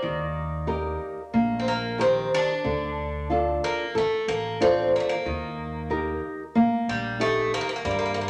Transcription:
Already playing: A#3 D5
0.03 D#2 D#3
0.67 D#4 G4 A#4
1.34 A#1 A#3
1.60 C4
1.68 A#3
1.98 D#3 C4 G4 A#4
2.34 D4
2.64 D2 D3
3.30 D4 F4 A4
3.64 A#3
3.95 A1 A3 A4
4.28 A1 A#3
4.60 C4 D4 F4 A4
4.96 A#3
5.00 A3
5.09 A#3
5.26 D#2 D#3
5.90 D#4 G4 A#4
6.55 A#1 A#3
6.88 A#1 G3
7.20 A3 D#4 G4
7.54 A#3
7.61 A#3
7.69 A#3
7.76 A#3
7.85 G2 G3 A#3
7.91 A#3
7.99 A#3
8.06 A#3
8.14 A#3
8.21 A#3

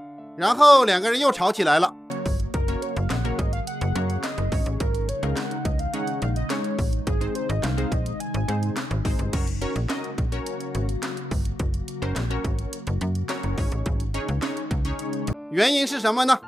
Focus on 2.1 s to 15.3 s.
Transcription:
Already playing: C#3 F#3 A#3 C#4 F#4 A#4 C#5
2.11 closed hi-hat
2.26 G1, kick, open hi-hat
2.40 closed hi-hat
2.54 F#1 G#4 A#4, kick, closed hi-hat
2.68 A#3 C#4 F#4 A#4 C#5, closed hi-hat
2.82 C#5, closed hi-hat
2.96 F#1 F5, closed hi-hat
3.10 A#1 F#5, snare, clap, closed hi-hat
3.24 A#3 C#4 F#4 A#4 C#5, closed hi-hat
3.39 G#1 D#5, kick, closed hi-hat
3.53 F5, closed hi-hat
3.67 F#5, closed hi-hat
3.81 F#1, closed hi-hat
3.95 F#2 A#3 C#4 F#4 A#4 C#5, closed hi-hat
4.10 closed hi-hat
4.23 D#5, snare, clap, closed hi-hat
4.38 F#1, closed hi-hat
4.52 G#1 C#3 D#3 G#3 C#4 D#4 G#4 C#5, kick, open hi-hat
4.66 A1, closed hi-hat
4.80 G#1 A#4, kick, closed hi-hat
4.95 closed hi-hat
5.09 C#5, closed hi-hat
5.22 C#2 G#3 C#4 D#4 G#4 A#4 F5, closed hi-hat
5.36 F#5, snare, clap, closed hi-hat
5.51 closed hi-hat
5.65 C#2 D#5, kick, closed hi-hat
5.79 F5, closed hi-hat
5.93 G#3 C#4 D#4 G#4 C#5 F#5, closed hi-hat
6.07 closed hi-hat
6.22 A#1 F5, closed hi-hat
6.36 D#5, closed hi-hat
6.50 G#3 C#4 D#4 G#4 C#5, snare, clap, closed hi-hat
6.64 closed hi-hat
6.79 A1, kick, open hi-hat
6.93 closed hi-hat
7.07 G#1 C3 G#4, kick, closed hi-hat
7.21 G#3 C4 D#4 G#4 C5, closed hi-hat
7.35 C5, closed hi-hat
7.49 G#1 D#5, closed hi-hat
7.63 C2 F5, snare, clap, closed hi-hat
7.77 G#3 C4 D#4 G#4 C5, closed hi-hat
7.92 A#1 D#5, kick, closed hi-hat
8.06 closed hi-hat
8.20 G#5, closed hi-hat
8.34 G#1, closed hi-hat
8.48 G#2 G#3 C4 D#4 G#4 C5, closed hi-hat
8.63 closed hi-hat
8.77 snare, clap, closed hi-hat
8.91 G#1, closed hi-hat
9.05 G#1 G#3 C4 D#4 G#4 C5, kick, open hi-hat
9.19 G1, closed hi-hat
9.33 F#1 C#3 F#3 A#3 C#4 F#4 A#4 C#5, kick, closed hi-hat, crash
9.47 closed hi-hat
9.61 C#4 F#4 A#4 C#5, closed hi-hat
9.76 A#1, closed hi-hat
9.89 C#4 F#4 A#4 D#5, snare, clap, closed hi-hat
10.04 closed hi-hat
10.18 A#1, kick, closed hi-hat
10.32 C#4 F#4 A#4 C#5, closed hi-hat
10.46 closed hi-hat
10.60 closed hi-hat
10.75 G#1, closed hi-hat
10.89 closed hi-hat
11.03 snare, clap, closed hi-hat
11.17 closed hi-hat
11.31 G1, kick, open hi-hat
11.45 closed hi-hat
11.59 F#1, kick, closed hi-hat
11.74 closed hi-hat
11.88 closed hi-hat
12.02 F#1 C#4 F#4 A#4 C5, closed hi-hat
12.16 A#1, snare, clap, closed hi-hat
12.30 C#4 F#4 A#4 C#5, closed hi-hat
12.44 G#1, kick, closed hi-hat
12.59 closed hi-hat
12.73 closed hi-hat
12.87 F#1, closed hi-hat
13.01 F#2, closed hi-hat
13.15 closed hi-hat
13.29 C#4 F#4 A#4 C#5, snare, clap, closed hi-hat
13.43 F#1, closed hi-hat
13.58 G#1 C#3 D#3 G#3 C#4 D#4 G#4 C#5, kick, open hi-hat
13.72 A1, closed hi-hat
13.86 G#1, kick, closed hi-hat
14.00 closed hi-hat
14.14 C#4 D#4 G#4 C#5, closed hi-hat
14.28 C#2, closed hi-hat
14.42 C#4 D#4 G#4 C#5, snare, clap, closed hi-hat
14.57 closed hi-hat
14.71 C#2, kick, closed hi-hat
14.85 C#4 D#4 G#4 C#5, closed hi-hat
14.99 closed hi-hat
15.13 closed hi-hat
15.27 A#1, closed hi-hat

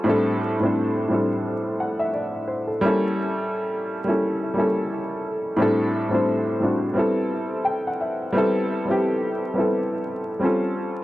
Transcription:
0.04 A2 G3 C4 D4
0.08 E4 A4
0.60 A2 G3 C4 D4
0.64 E4 C5
1.08 A2 G3 C4 D4
1.13 E4 A4
1.80 F#5
1.99 E5
2.13 D5
2.48 C5
2.67 A4
2.81 G3 A#3 C#4
2.85 E4 A4
4.04 G3 A#3 C#4
4.08 E4 A4
4.54 G3 A#3 C#4
4.58 E4 A4
5.56 A2 G3 C4 D4
5.61 E4 A4
6.09 A2 G3 C4 D4
6.13 E4 C5
6.60 A2 G3 C4 D4 E4
6.65 F#4
6.94 G3 B3 C4
6.98 E4 A4
7.65 G5
7.87 F#5
8.01 E5
8.33 G3 B3 C4
8.37 E4 A4
8.85 G3 B3 C4
8.89 E4 G4
9.54 G3 B3 C4
9.58 E4 A4
10.40 G3 C4 C#4
10.44 F4 A4

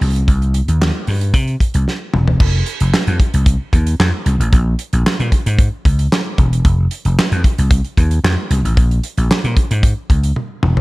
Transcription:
0.01 C2, open hi-hat
0.16 closed hi-hat
0.28 C2, kick, closed hi-hat
0.42 closed hi-hat
0.54 closed hi-hat
0.68 D#2, closed hi-hat
0.82 snare, clap
1.07 G2, open hi-hat
1.21 closed hi-hat
1.34 C3, kick, closed hi-hat
1.47 closed hi-hat
1.60 kick, closed hi-hat
1.74 C2, closed hi-hat
1.88 snare
2.13 E1, mid tom
2.28 floor tom
2.40 F1, kick, crash
2.66 closed hi-hat
2.80 F1, closed hi-hat
2.93 muted slap bass stroke, snare, clap
3.07 F2, closed hi-hat
3.20 kick, closed hi-hat
3.34 C2, closed hi-hat
3.46 kick, closed hi-hat
3.73 D#2, kick, closed hi-hat
3.87 closed hi-hat
4.00 F2, snare, clap
4.26 C2, closed hi-hat
4.40 A1, closed hi-hat
4.52 A#1, kick, closed hi-hat
4.79 closed hi-hat
4.93 A#1, closed hi-hat
5.06 snare, clap
5.20 A#2, closed hi-hat
5.32 kick, closed hi-hat
5.46 G#2, closed hi-hat
5.59 kick, closed hi-hat
5.85 C#2, kick, closed hi-hat
5.99 closed hi-hat
6.12 snare, clap
6.38 E1, kick, closed hi-hat
6.53 closed hi-hat
6.65 F1, kick, closed hi-hat
6.91 closed hi-hat
7.05 F1, closed hi-hat
7.19 snare, clap
7.32 F2, closed hi-hat
7.44 kick, closed hi-hat
7.58 C2, closed hi-hat
7.71 kick, closed hi-hat
7.84 closed hi-hat
7.97 D#2, kick, closed hi-hat
8.11 closed hi-hat
8.24 F2, snare, clap
8.50 C2, closed hi-hat
8.65 A1, closed hi-hat
8.77 A#1, kick, closed hi-hat
8.91 closed hi-hat
9.04 closed hi-hat
9.17 A#1, closed hi-hat
9.30 muted slap bass stroke, snare, clap
9.44 A#2, closed hi-hat
9.57 kick, closed hi-hat
9.71 G#2, closed hi-hat
9.83 kick, closed hi-hat
10.10 C#2, kick, closed hi-hat
10.23 closed hi-hat
10.36 high tom
10.63 E1, mid tom
10.77 floor tom

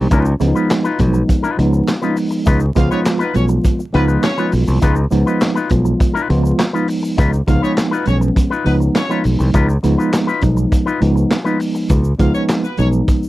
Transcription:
Already playing: F3 G#3 B3 D#4
0.11 C#2 D#4 F4 B4, kick, closed hi-hat, shaker
0.25 muted clean electric guitar stroke, shaker
0.40 C#2 F3 G#3 B3 C#4, muted clean electric guitar stroke, closed hi-hat, shaker
0.48 D#4
0.55 D#4 F4 B4, shaker
0.70 muted clean electric guitar stroke, snare, clap, closed hi-hat, shaker
0.84 D#4 F4 B4, shaker
0.99 B1 F3 G#3 B3 D#4, muted clean electric guitar stroke, kick, closed hi-hat, shaker
1.14 muted clean electric guitar stroke, shaker
1.28 muted clean electric guitar stroke, kick, closed hi-hat, shaker
1.43 D#4 F4 B4, shaker
1.58 C#2 F3 G#3 B3 D#4, muted clean electric guitar stroke, closed hi-hat
1.73 muted clean electric guitar stroke, shaker
1.88 muted clean electric guitar stroke, snare, clap, closed hi-hat, shaker
2.02 F3 G#3 B3 C#4 D#4 F4 B4, shaker
2.10 D#4
2.17 muted clean electric guitar stroke, open hi-hat, shaker
2.31 muted clean electric guitar stroke, shaker
2.46 C#2 D#4 F4 B4, kick, closed hi-hat, shaker
2.60 muted clean electric guitar stroke, shaker
2.75 C#2 F3 G#3 B3 F4 F5, muted clean electric guitar stroke, kick, closed hi-hat, shaker
2.90 C#4 D#4 F4 B4 C#5, shaker
3.05 snare, clap, closed hi-hat, shaker
3.19 B3 D#4 F4 B4, shaker
3.34 B1 F3 G#3 B3 C#4 F4 C#5, muted clean electric guitar stroke, closed hi-hat, shaker
3.48 muted clean electric guitar stroke, shaker
3.64 muted clean electric guitar stroke, kick, closed hi-hat, shaker
3.79 muted clean electric guitar stroke, shaker
3.93 C#2 F3 G#3 B3 D#4 F4 B4, closed hi-hat
4.08 D#4 F4 B4, shaker
4.23 C#4 C#5, snare, clap, closed hi-hat, shaker
4.37 F3 G#3 B3 D#4 F4 B4, shaker
4.52 B1, muted clean electric guitar stroke, open hi-hat, shaker
4.67 C2, muted clean electric guitar stroke, shaker
4.82 C#2 D#4 F4 B4, kick, closed hi-hat, shaker
4.96 muted clean electric guitar stroke, shaker
5.11 C#2 F3 G#3 B3 D#4, muted clean electric guitar stroke, closed hi-hat, shaker
5.26 D#4 F4 B4, shaker
5.41 snare, clap, closed hi-hat, shaker
5.55 D#4 F4 B4, shaker
5.69 B1 F3 G#3 B3 F4, muted clean electric guitar stroke, kick, closed hi-hat, shaker
5.85 muted clean electric guitar stroke, shaker
5.99 muted clean electric guitar stroke, kick, closed hi-hat, shaker
6.14 D#4 F4 B4, shaker
6.29 C#2 F3 G#3 B3 F4, muted clean electric guitar stroke, closed hi-hat
6.43 muted clean electric guitar stroke, shaker
6.58 muted clean electric guitar stroke, snare, clap, closed hi-hat, shaker
6.73 F3 G#3 B3 D#4 F4 B4, shaker
6.88 open hi-hat, shaker
7.03 muted clean electric guitar stroke, shaker
7.17 C#2 D#4 F4 B4, kick, closed hi-hat, shaker
7.32 muted clean electric guitar stroke, shaker
7.47 C#2 F3 G#3 B3 D#4 F4 F5, muted clean electric guitar stroke, kick, closed hi-hat, shaker
7.62 C#4 D#4 F4 B4 C#5, shaker
7.76 muted clean electric guitar stroke, snare, clap, closed hi-hat, shaker
7.91 B3 D#4 F4 B4, shaker
8.06 B1 F3 G#3 B3 C#4 C#5, closed hi-hat, shaker
8.21 muted clean electric guitar stroke, shaker
8.36 muted clean electric guitar stroke, kick, closed hi-hat, shaker
8.50 D#4 F4 B4, shaker
8.65 C#2 F3 G#3 B3 D#4 B4, muted clean electric guitar stroke, closed hi-hat
8.80 muted clean electric guitar stroke, shaker
8.95 C#4 C#5, muted clean electric guitar stroke, snare, clap, closed hi-hat, shaker
9.09 F3 G#3 B3 D#4 F4 B4, shaker
9.24 B1, muted clean electric guitar stroke, open hi-hat, shaker
9.39 C2, muted clean electric guitar stroke, shaker
9.54 C#2 D#4 F4 B4, kick, closed hi-hat, shaker
9.68 muted clean electric guitar stroke, shaker
9.83 C#2 F3 G#3 B3 D#4, muted clean electric guitar stroke, closed hi-hat, shaker
9.97 D#4 F4 B4, shaker
10.12 muted clean electric guitar stroke, snare, clap, closed hi-hat, shaker
10.27 D#4 F4 B4, shaker
10.41 B1 F3 G#3 B3 D#4, muted clean electric guitar stroke, kick, closed hi-hat, shaker
10.57 muted clean electric guitar stroke, shaker
10.72 muted clean electric guitar stroke, kick, closed hi-hat, shaker
10.86 D#4 F4 B4, shaker
11.00 C#2 F3 G#3 B3 D#4, muted clean electric guitar stroke, closed hi-hat
11.16 muted clean electric guitar stroke, shaker
11.30 muted clean electric guitar stroke, snare, clap, closed hi-hat, shaker
11.44 F3 G#3 B3 D#4 F4 B4, shaker
11.59 muted clean electric guitar stroke, open hi-hat, shaker
11.75 muted clean electric guitar stroke, shaker
11.89 C#2, kick, closed hi-hat, shaker
12.04 shaker
12.18 C#2 F3 G#3 B3 D#4 F4 F5, kick, closed hi-hat, shaker
12.34 C#4 C#5, shaker
12.48 snare, clap, closed hi-hat, shaker
12.64 B3 B4, shaker
12.77 B1 F3 G#3 B3 C#4 D#4 C#5, closed hi-hat, shaker
12.93 shaker
13.08 kick, closed hi-hat, shaker
13.23 shaker

